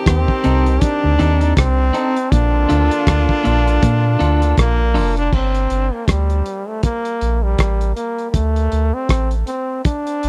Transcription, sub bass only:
0.07 0.27 D#2 loud
0.46 0.79 C2 loud
1.05 1.18 D2 loud
1.21 1.54 D#2 medium
1.58 1.91 C2 loud
2.33 2.66 A#1 medium
2.71 2.90 D2 medium
3.08 3.27 D2 loud
3.46 3.79 A#1 loud
3.84 4.17 A#2 loud
4.21 4.54 D2 medium
4.58 4.98 A#1 medium
4.96 5.30 F1 medium
5.34 5.67 G1 loud
5.71 5.91 G1 medium
6.09 6.42 D2 loud
7.22 7.56 A#1 medium
7.60 7.93 A1 medium
8.35 8.68 D2 medium
8.73 8.92 D2 medium
9.10 9.44 A1 medium
10.24 10.28 G1 medium

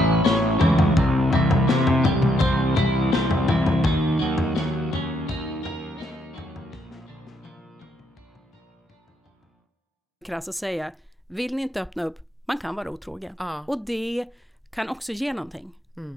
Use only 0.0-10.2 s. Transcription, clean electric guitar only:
0.00 0.58 E3 medium
0.00 0.98 A3 medium
0.00 0.23 C#4 medium
0.00 0.97 E4 medium
0.25 0.97 C#4 medium
0.59 0.96 E3 medium
0.97 2.77 C3 medium
1.33 1.67 E3 medium
1.68 3.47 E3 medium
2.04 3.85 G3 medium
2.39 3.11 C4 medium
2.76 3.85 E4 medium
3.12 3.85 C4 medium
3.48 3.84 E3 medium
3.84 5.65 D#3 medium
4.19 4.54 F#3 medium
4.56 6.33 F#3 medium
4.93 6.74 C#4 medium
5.29 5.97 D#4 medium
5.63 8.52 A#4 medium
5.98 6.72 D#4 medium
6.34 6.72 F#3 medium
6.72 8.53 A#2 medium
7.08 8.89 D3 medium
7.43 9.23 F3 medium
7.79 9.61 A#3 medium
8.17 8.88 D4 medium
8.53 9.62 A#4 medium
8.89 9.62 D4 medium
9.24 9.61 F3 medium

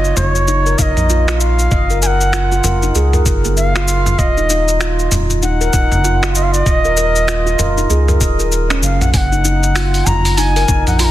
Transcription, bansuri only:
0.00 0.18 D#5 medium
0.16 0.80 C#5 medium
0.79 1.42 D#5 medium
0.79 0.83 F5 medium
1.40 2.01 F5 loud
2.02 2.08 G#5 medium
2.07 3.22 F#5 loud
3.57 4.20 F5 loud
4.19 5.11 D#5 loud
5.42 6.31 F#5 loud
6.35 6.45 D#5 medium
6.43 6.54 F5 medium
6.52 8.21 D#5 loud
8.83 9.03 F5 medium
9.01 9.13 F#5 medium
9.14 10.08 F#5 loud
9.14 9.18 G#5 medium
10.06 10.39 A#5 loud
10.38 10.87 G#5 loud
10.87 11.01 F#5 medium
10.99 11.05 C6 medium
11.04 11.11 A#5 loud

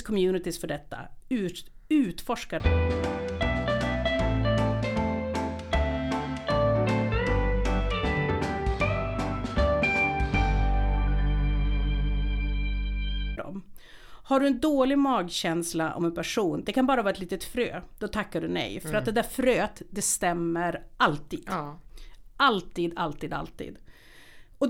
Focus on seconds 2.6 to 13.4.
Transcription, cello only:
2.64 3.37 G3 medium
3.42 3.65 B3 medium
3.67 3.82 A3 medium
3.81 4.05 B3 medium
4.07 4.42 C4 medium
4.43 4.79 A3 medium
4.83 5.31 A3 medium
5.73 6.46 C4 medium
6.49 6.85 A3 medium
6.86 7.10 A3 medium
7.12 7.97 G3 medium
7.97 8.38 F3 medium
8.79 9.53 B2 medium
9.57 9.80 G2 medium
9.82 10.18 D3 medium
10.33 13.29 D3 medium

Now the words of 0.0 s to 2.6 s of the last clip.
communities för detta. Ut, utforska